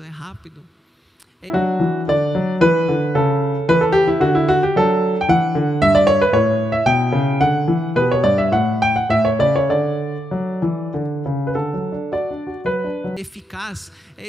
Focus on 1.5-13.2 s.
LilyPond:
<<
  \new Staff \with { instrumentName = "Grand piano" } { \time 3/4 \key a \dorian \tempo 4 = 110 << { fis'4 d''4 b'4 | a'4 b'16 a'16 g'16 e'16 fis'16 e'16 fis'16 g'16 | \key d \major a'8.~ a'32 g''32 fis''4 e''16 d''16 cis''16 b'16 | cis''8. e''16 g''4 fis''4 |
b'16 cis''16 d''16 e''16 fis''8 g''16 fis''16 e''16 cis''16 d''16 cis''16 | d''2~ d''8 r16. b'32 | a'4 d''4 b'4 | } \\ { d'2. | cis'2 r4 | d'2 r4 | e'2 r4 |
g'4 r2 | a'2. | r2. | } >> }
  \new Staff \with { instrumentName = "Grand piano" } { \clef bass \time 3/4 \key a \dorian fis8 e8 d8 fis8 e8 d8 | cis4 e4 d4 | \key d \major fis4 e8 d8 g,4 | a,4 b,8 cis8 d8 e8 |
b,8 g,8 a,4 a,8 cis8 | d4 fis8 e8 d8 cis8 | \tuplet 3/2 { d8 fis8 d'8 fis'8 d'8 fis'8 fis8 d'8 fis8 } | }
>>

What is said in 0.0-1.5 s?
é rápido, é